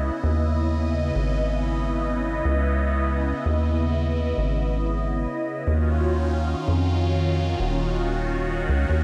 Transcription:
0.00 0.11 C#2 medium
0.00 5.63 C#3 medium
0.00 5.63 B3 medium
0.00 5.63 E4 medium
0.00 5.63 D#5 medium
0.24 1.12 D#2 medium
1.15 2.42 G#1 medium
2.45 3.33 C#2 loud
3.46 4.34 D#2 medium
4.38 5.27 G#1 medium
5.67 6.56 D#2 loud
5.67 9.04 D#3 medium
5.67 9.04 C#4 medium
5.67 8.86 F4 medium
5.67 9.04 F#4 medium
6.68 7.56 F2 medium
7.60 8.69 D#1 medium
8.69 8.86 C#2 loud
8.89 9.04 D#2 loud
8.89 9.04 D#4 medium

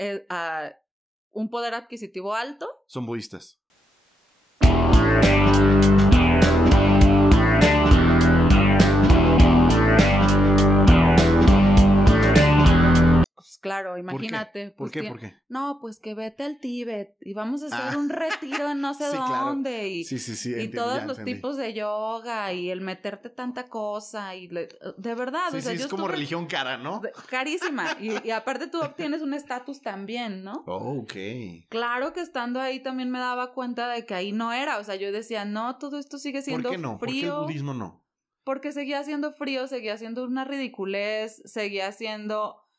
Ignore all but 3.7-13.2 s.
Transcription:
4.61 4.91 E1 medium
4.61 4.92 E2 loud
4.61 4.92 E3 loud
4.61 13.24 D4 medium
4.61 13.24 G4 medium
4.61 9.34 E5 medium
4.61 kick loud
4.61 closed hi-hat medium
4.92 5.21 A1 medium
4.92 5.21 A2 medium
4.92 5.22 A3 medium
4.92 kick loud
4.92 closed hi-hat medium
5.22 6.08 G1 medium
5.22 6.11 G2 medium
5.22 6.11 G3 medium
5.22 snare medium
5.22 closed hi-hat medium
5.22 tambourine medium
5.54 closed hi-hat medium
5.82 closed hi-hat medium
5.98 snare soft
6.12 6.68 E1 medium
6.12 6.70 E2 medium
6.12 6.71 E3 medium
6.12 kick loud
6.12 closed hi-hat medium
6.42 snare loud
6.42 closed hi-hat medium
6.42 tambourine medium
6.70 7.27 G1 medium
6.70 7.30 G2 medium
6.70 7.30 G3 medium
6.70 kick loud
6.70 closed hi-hat medium
7.01 kick loud
7.01 closed hi-hat medium
7.31 7.59 A1 medium
7.31 7.60 A2 medium
7.31 7.60 A3 medium
7.31 kick loud
7.31 closed hi-hat medium
7.61 7.89 D2 medium
7.61 7.90 D3 medium
7.61 7.90 D4 medium
7.61 snare loud
7.61 closed hi-hat medium
7.61 tambourine medium
7.91 8.46 E1 medium
7.91 8.49 E2 medium
7.91 8.49 E3 medium
7.91 kick loud
7.91 closed hi-hat medium
8.21 closed hi-hat medium
8.50 9.06 G1 medium
8.50 9.08 G2 medium
8.50 9.09 G3 loud
8.50 kick loud
8.50 closed hi-hat medium
8.80 snare loud
8.80 closed hi-hat medium
8.80 tambourine medium
9.08 9.37 E1 medium
9.08 9.37 E2 medium
9.08 9.37 E3 loud
9.08 kick medium
9.08 closed hi-hat medium
9.38 9.67 E1 medium
9.38 9.68 E2 loud
9.38 9.68 E3 loud
9.38 13.24 D5 medium
9.38 kick loud
9.38 closed hi-hat medium
9.68 9.97 A1 medium
9.68 9.98 A2 medium
9.68 9.98 A3 medium
9.68 closed hi-hat medium
9.97 10.84 G1 medium
9.97 10.86 G2 medium
9.97 10.87 G3 medium
9.97 snare loud
9.97 closed hi-hat medium
9.97 tambourine medium
10.28 closed hi-hat medium
10.58 closed hi-hat medium
10.87 11.43 E1 medium
10.87 11.46 E2 medium
10.87 11.46 E3 medium
10.87 kick loud
10.87 closed hi-hat medium
11.18 snare loud
11.18 closed hi-hat medium
11.18 tambourine medium
11.47 12.03 G1 medium
11.47 12.06 G2 medium
11.47 12.06 G3 loud
11.47 kick loud
11.47 closed hi-hat medium
11.77 kick loud
11.77 closed hi-hat medium
12.06 12.35 A1 medium
12.06 12.34 A2 medium
12.06 12.35 A3 loud
12.06 kick loud
12.06 closed hi-hat medium
12.21 snare soft
12.34 12.64 D2 medium
12.34 12.64 D3 medium
12.34 12.65 D4 medium
12.34 snare loud
12.34 closed hi-hat medium
12.34 tambourine medium
12.64 13.22 E1 medium
12.64 13.23 E2 medium
12.64 13.23 E3 medium
12.64 kick loud
12.64 closed hi-hat medium
12.95 closed hi-hat medium

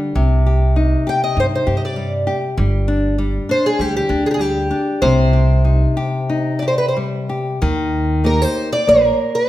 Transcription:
0.00 0.11 D3 medium
0.00 0.15 G3 soft
0.15 0.94 C2 medium
0.15 2.54 C3 medium
0.46 0.76 G4 soft
0.76 1.05 D#4 soft
1.07 1.36 G4 medium
1.07 1.23 G5 medium
1.24 1.38 D#5 medium
1.36 1.56 G2 medium
1.36 1.66 D#4 soft
1.36 1.45 C5 medium
1.55 1.76 C5 medium
1.67 2.26 G2 medium
1.67 1.96 G4 soft
1.77 1.83 D#5 soft
1.85 2.12 D5 medium
1.96 2.26 G3 soft
2.27 2.57 G4 soft
2.57 3.37 G1 medium
2.57 3.17 G3 medium
2.88 3.18 D4 soft
3.18 3.48 G3 soft
3.49 3.79 D4 soft
3.49 3.64 C5 medium
3.66 3.81 G#4 medium
3.79 3.99 D2 medium
3.79 4.09 G3 soft
3.79 3.95 G4 medium
3.97 4.24 G4 medium
4.09 4.70 D2 medium
4.09 4.39 D4 medium
4.26 4.30 G#4 medium
4.31 4.34 G4 medium
4.31 4.41 G#4 medium
4.39 4.70 G3 soft
4.39 5.02 G4 medium
4.71 5.01 D4 soft
5.02 5.85 C2 medium
5.02 7.58 C3 medium
5.02 6.53 C5 medium
5.33 5.64 G4 soft
5.65 5.96 D#4 soft
5.97 6.28 G4 medium
6.29 6.61 D#4 soft
6.59 6.95 G4 soft
6.59 6.67 D5 medium
6.68 6.77 C5 medium
6.78 6.87 B4 medium
6.88 6.97 C5 medium
6.97 7.29 G3 soft
7.29 7.61 G4 soft
7.62 8.44 D#2 medium
7.62 8.23 D#3 medium
8.24 8.75 A#3 soft
8.24 8.75 D#4 soft
8.24 8.75 G4 soft
8.24 8.42 A#4 medium
8.42 8.72 C5 medium
8.72 8.88 D5 medium
8.87 9.08 A#1 medium
8.87 9.48 A#3 soft
8.87 9.37 A#4 medium
9.35 9.49 C5 medium

